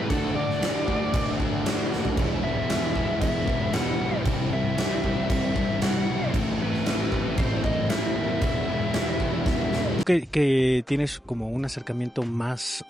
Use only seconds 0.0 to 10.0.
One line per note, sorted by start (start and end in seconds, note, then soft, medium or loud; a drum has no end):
0.00 2.13 A4 medium
0.09 0.33 D2 loud
0.09 0.60 D3 loud
0.09 0.38 A3 loud
0.09 0.36 D4 loud
0.09 0.34 F#4 loud
0.09 0.34 A4 loud
0.09 2.16 D5 medium
0.09 2.16 F#5 medium
0.09 2.15 D6 medium
0.09 kick loud
0.09 crash medium
0.35 0.58 D2 medium
0.35 0.62 A3 medium
0.35 0.63 D4 medium
0.35 0.64 F#4 medium
0.35 1.35 D5 loud
0.50 snare soft
0.61 0.84 D2 loud
0.61 0.89 D3 medium
0.61 0.89 A3 medium
0.61 0.87 D4 medium
0.61 snare loud
0.61 crash medium
0.65 0.86 F#4 medium
0.87 1.11 D2 medium
0.87 1.11 D3 medium
0.87 1.13 A3 medium
0.87 1.14 D4 loud
0.87 1.15 F#4 loud
0.87 kick medium
1.12 1.37 D2 loud
1.12 1.64 D3 medium
1.12 1.42 A3 medium
1.12 1.40 D4 medium
1.12 1.38 F#4 medium
1.12 kick loud
1.12 crash medium
1.39 1.62 D2 loud
1.39 1.65 A3 medium
1.39 1.66 D4 medium
1.39 1.67 F#4 medium
1.39 kick medium
1.65 1.88 D2 loud
1.65 2.16 D3 medium
1.65 1.94 A3 loud
1.65 1.92 D4 loud
1.65 1.90 F#4 loud
1.65 snare loud
1.65 crash medium
1.91 2.14 D#2 medium
1.91 2.18 A3 medium
1.91 2.17 D4 medium
1.91 2.16 F#4 medium
1.91 snare medium
2.05 floor tom loud
2.17 2.40 E1 loud
2.17 2.69 E3 loud
2.17 2.46 G#3 loud
2.17 2.44 B3 loud
2.17 2.43 E4 loud
2.17 4.23 G#4 medium
2.17 4.23 B4 medium
2.17 10.03 E5 medium
2.17 4.23 B5 medium
2.17 kick loud
2.17 crash medium
2.43 2.66 E1 loud
2.43 2.70 G#3 medium
2.43 2.71 B3 medium
2.43 2.73 E4 medium
2.43 3.20 E5 loud
2.69 2.92 E1 medium
2.69 2.98 E3 medium
2.69 2.96 G#3 medium
2.69 2.94 B3 loud
2.69 2.94 E4 medium
2.69 snare loud
2.69 crash medium
2.94 3.18 E1 loud
2.94 3.20 E3 medium
2.94 3.20 G#3 loud
2.94 3.21 B3 loud
2.94 3.23 E4 loud
2.94 kick medium
3.20 3.44 E1 loud
3.20 3.72 E3 medium
3.20 3.48 G#3 medium
3.20 3.46 B3 medium
3.20 3.45 E4 medium
3.20 3.75 E5 loud
3.20 kick loud
3.20 crash medium
3.46 3.70 E1 loud
3.46 3.73 G#3 medium
3.46 3.73 B3 medium
3.46 3.75 E4 medium
3.46 kick loud
3.72 3.96 E1 loud
3.72 4.25 E3 loud
3.72 4.01 G#3 loud
3.72 3.99 B3 loud
3.72 3.98 E4 loud
3.72 4.22 F#5 loud
3.72 snare loud
3.72 crash medium
3.98 4.23 B1 medium
3.98 4.25 G#3 medium
3.98 4.24 B3 medium
3.98 4.27 E4 medium
4.24 4.48 C2 loud
4.24 4.77 C3 loud
4.24 4.76 E3 loud
4.24 4.52 G3 loud
4.24 8.37 C4 medium
4.24 4.52 C4 loud
4.24 4.50 E4 loud
4.24 6.30 G4 medium
4.24 kick loud
4.24 crash medium
4.50 4.74 C2 medium
4.50 4.76 G3 medium
4.50 4.78 C4 medium
4.50 4.79 E4 medium
4.50 5.26 E5 loud
4.76 5.00 C2 medium
4.76 5.05 E3 medium
4.76 5.03 G3 medium
4.76 5.03 C4 medium
4.76 5.02 E4 loud
4.76 snare loud
4.76 crash medium
5.03 5.26 C2 loud
5.03 5.57 C3 medium
5.03 5.28 E3 medium
5.03 5.29 G3 medium
5.03 5.30 C4 loud
5.03 5.32 E4 loud
5.03 kick medium
5.29 5.52 C2 loud
5.29 6.07 C3 loud
5.29 5.81 E3 medium
5.29 5.57 G3 medium
5.29 5.55 C4 medium
5.29 5.54 E4 medium
5.29 5.78 E5 loud
5.29 kick loud
5.29 crash medium
5.54 5.79 C2 loud
5.54 5.82 G3 medium
5.54 5.82 C4 medium
5.54 5.84 E4 medium
5.54 kick medium
5.81 6.05 C2 loud
5.81 6.31 C3 loud
5.81 6.34 E3 loud
5.81 6.09 G3 loud
5.81 6.08 C4 loud
5.81 6.07 E4 loud
5.81 6.31 F#5 loud
5.81 snare loud
5.81 crash medium
6.07 6.31 B1 loud
6.07 6.33 G3 medium
6.07 6.32 C4 medium
6.07 6.36 E4 medium
6.33 6.56 A1 loud
6.33 6.85 A2 loud
6.33 6.84 E3 loud
6.33 6.61 A3 loud
6.33 6.60 C4 loud
6.33 6.59 E4 loud
6.33 8.39 A4 medium
6.33 kick loud
6.33 crash medium
6.59 6.83 A1 loud
6.59 6.85 A3 medium
6.59 6.86 C4 medium
6.59 6.88 E4 medium
6.59 7.35 B4 loud
6.74 snare soft
6.85 7.09 A1 loud
6.85 7.14 E3 loud
6.85 7.12 A3 medium
6.85 7.11 C4 medium
6.85 7.11 E4 loud
6.85 snare loud
6.85 crash medium
7.11 7.34 A1 loud
7.11 7.65 A2 medium
7.11 7.37 E3 medium
7.11 7.38 A3 loud
7.11 7.39 C4 loud
7.11 7.40 E4 loud
7.11 kick medium
7.37 7.60 A1 loud
7.37 8.15 A2 loud
7.37 7.90 E3 medium
7.37 7.67 A3 medium
7.37 7.65 C4 medium
7.37 7.62 C5 loud
7.37 kick loud
7.37 crash medium
7.41 7.64 E4 medium
7.64 7.87 A1 loud
7.64 7.90 A3 medium
7.64 7.91 C4 medium
7.64 7.92 E4 medium
7.64 7.88 D#5 loud
7.64 kick loud
7.89 8.13 A1 medium
7.89 8.40 A2 loud
7.89 8.41 E3 loud
7.89 8.18 A3 loud
7.89 8.17 C4 loud
7.89 8.15 E4 loud
7.89 8.41 E5 loud
7.89 snare loud
7.89 crash medium
8.16 8.39 D#2 loud
8.16 8.42 A3 medium
8.16 8.41 C4 medium
8.16 8.45 E4 medium
8.41 8.64 E1 loud
8.41 8.93 E3 loud
8.41 8.70 G#3 loud
8.41 8.69 B3 loud
8.41 8.67 E4 loud
8.41 10.03 G#4 medium
8.41 10.03 B4 medium
8.41 9.94 E5 loud
8.41 10.03 B5 medium
8.41 kick loud
8.41 crash medium
8.68 8.91 E1 loud
8.68 8.94 G#3 medium
8.68 8.95 B3 medium
8.68 8.96 E4 medium
8.93 9.16 E1 loud
8.93 9.21 E3 medium
8.93 9.21 G#3 medium
8.93 9.19 B3 medium
8.93 9.18 E4 medium
8.93 snare loud
8.93 crash medium
9.19 9.43 E1 loud
9.19 9.43 E3 medium
9.19 9.45 G#3 medium
9.19 9.46 B3 loud
9.19 9.47 E4 loud
9.19 kick medium
9.44 9.68 E1 loud
9.44 9.96 E3 medium
9.44 9.74 G#3 medium
9.44 9.72 B3 medium
9.44 9.70 E4 medium
9.44 kick loud
9.44 snare medium
9.71 9.94 E1 loud
9.71 9.98 B3 medium
9.71 9.99 E4 medium
9.71 snare medium
9.75 9.97 G#3 medium
9.97 10.03 E1 medium
9.97 10.03 E3 loud
9.97 10.03 G#3 loud
9.97 10.03 B3 loud
9.97 snare loud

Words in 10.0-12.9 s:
que, que, tienes como un acercamiento más